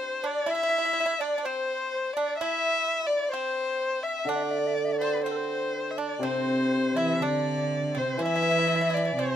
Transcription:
Already playing: C4 C5
0.23 D4 D5
0.46 E4 E5
0.50 E5
0.55 E4
0.63 E4
0.69 E4
0.78 E4
0.85 E4
0.93 E4
1.00 E4
1.06 E4
1.19 D4 D5
1.38 D4
1.44 C4 C5
2.13 D4 D5
2.37 E4 E5
3.07 D5
3.29 C5
3.33 C4
4.03 E5
4.25 D3 D4 D5
4.36 E5
4.43 D5
4.51 E5
4.59 D5
4.67 E5
4.75 D5
4.85 E5
4.92 D5
5.01 C4 C5
5.24 C4 C5
5.31 A4
5.37 C5
5.91 E5
5.98 D4 D5
6.19 C3 C4 C5
6.95 E3 E4 E5
7.21 D3 D4 D5
7.95 C3 C4 C5
8.18 E3 E4
8.22 E4 E5
8.36 E4
8.42 E4
8.51 E4
8.58 E4
8.67 E4
8.75 E4
8.81 E4
8.90 E4 D5
8.97 E4
9.05 E4
9.16 C3 C4 C5

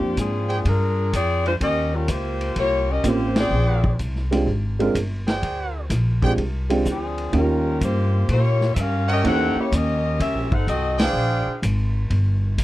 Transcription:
Already playing: F3 A#3 C4 D4 F4 G4 G5
0.00 F2
0.17 G#2 F3 C4 D4 G#4, kick, hi-hat pedal, ride
0.49 G#4 C5 D5 G5, ride
0.65 G2 D4 F4 G#4 A#4, kick, ride
1.13 F2 C4 F4 G#4 D5, kick, hi-hat pedal, ride
1.46 G#3 D4 F4 C5, ride
1.61 D#2 C#4 G4 A#4 D#5, kick, ride
1.94 G3 C#4 F4 A#4
2.08 C#2 A#3 F4 G4 C5, kick, hi-hat pedal, ride
2.41 ride
2.56 C2 A#3 F4 G4 C#5, kick, ride
2.90 C#4 G4 A#4 D#5
3.03 A1 A#3 C4 C#4 F4 G4 C5, kick, hi-hat pedal, ride
3.36 C4 F4 G#4 C5 D5 G5, snare, ride
3.50 A#1
3.84 kick
3.99 C2, kick, hi-hat pedal, ride
4.16 snare
4.31 G#3 C4 D4 F4 G4, snare, ride
4.46 G#1, kick
4.79 G#3 C4 D4 F4 A#4, ride
4.95 G1, kick, hi-hat pedal, ride
5.27 G#4 C5 D5 G5, snare, ride
5.42 D2, kick, ride
5.90 A#1, kick, snare, hi-hat pedal, ride
6.22 G#3 C4 D4 F4 G4 G#4 C5 D5 G5, kick, ride
6.38 C2, kick, ride
6.70 G#3 C4 D4 F4 G4, ride
6.85 D2 C4 D4 G#4, kick, hi-hat pedal
6.89 F3
7.18 ride
7.32 D#2 A#3 C#4 D#4 F4 G4, kick, ride
7.37 G3 C#4 F4 A#4
7.80 G2 A#3 F4 G4 C5, kick, hi-hat pedal, ride
8.28 A#2 A#3 F4 G4 C#5, kick, ride
8.61 snare
8.75 G2 E5, kick, hi-hat pedal, ride
8.79 C#4 G4 A#4 F5
9.09 C#4 G4 A#4 C#5 D#5 E5 G5, ride
9.23 E2 A#3 C#4 D#4 E4 G4 A4 C5 F#5, kick, ride
9.55 A#3 E4 G4 C#5, muted upright bass stroke
9.72 D#2 C#4 G4 A#4 D#5, kick, hi-hat pedal, ride
10.19 C#2 C#4 G4 A#4 E5, kick, ride
10.34 A#1
10.50 G1 D#4 A4 C5 F#5, kick
10.67 C2 C4 F#4 A4 D#5, kick, hi-hat pedal, ride
10.98 D4 G#4 C5 D5 F5 G5, snare, ride
11.13 A#1
11.46 muted upright bass stroke
11.62 G#1, kick, hi-hat pedal, ride
12.10 G1, kick, ride
12.58 A#1, kick, hi-hat pedal, ride

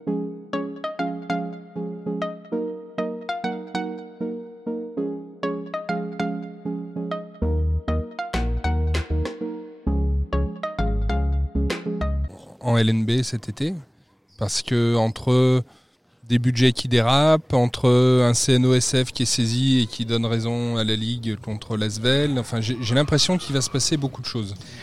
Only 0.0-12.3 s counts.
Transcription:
0.07 F3 G#3 C#4 G#4
0.53 F3 G#3 C#4 G#4 C#5
0.84 D#5
0.99 F3 G#3 C#4 G#4 F5
1.29 F3 G#3 C#4 G#4 F5
1.76 F3 G#3 C#4 G#4
2.06 F3 G#3 C#4 G#4
2.22 D#5
2.52 F#3 A#3 D#4 A#4
2.98 F#3 A#3 D#4 A#4 D#5
3.29 F5
3.44 F#3 A#3 D#4 A#4 F#5
3.74 F#3 A#3 D#4 A#4 F#5
4.20 F#3 A#3 D#4 A#4
4.66 F#3 A#3 D#4 A#4
4.97 F3 G#3 C#4 G#4
5.43 F3 G#3 C#4 G#4 C#5
5.74 D#5
5.89 F3 G#3 C#4 G#4 F5
6.19 F3 G#3 C#4 G#4 F5
6.65 F3 G#3 C#4 G#4
6.96 F3 G#3 C#4 G#4
7.11 D#5
7.41 D#2 F#3 A#3 D#4 A#4
7.87 D#2 F#3 A#3 D#4 A#4 D#5
8.19 F5
8.33 A#1 F#3 A#3 D#4 A#4 F#5, snare, clap
8.64 D#2 F#3 A#3 D#4 A#4 F#5
8.95 snare, clap
9.10 D#2 F#3 A#3 D#4 A#4
9.25 cross-stick, snare
9.40 F#3 A#3 D#4 A#4
9.86 C#2 F3 G#3 C#4 G#4
10.32 C#2 F3 G#3 C#4 G#4 C#5
10.63 D#5
10.78 G#1 F3 G#3 C#4 G#4 F5
11.09 C#2 F3 G#3 C#4 G#4 F5
11.55 C#2 F3 G#3 C#4 G#4
11.70 cross-stick, snare, clap
11.86 F3 G#3 C#4 G#4
12.01 C#2 D#5

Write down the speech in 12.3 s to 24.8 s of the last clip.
en LNB cet été. Parce que entre des budgets qui dérapent, entre un CNOSF qui est saisi et qui donne raison à la Ligue contre l'Asvel. Enfin, j'ai l'impression qu'il va se passer beaucoup de choses.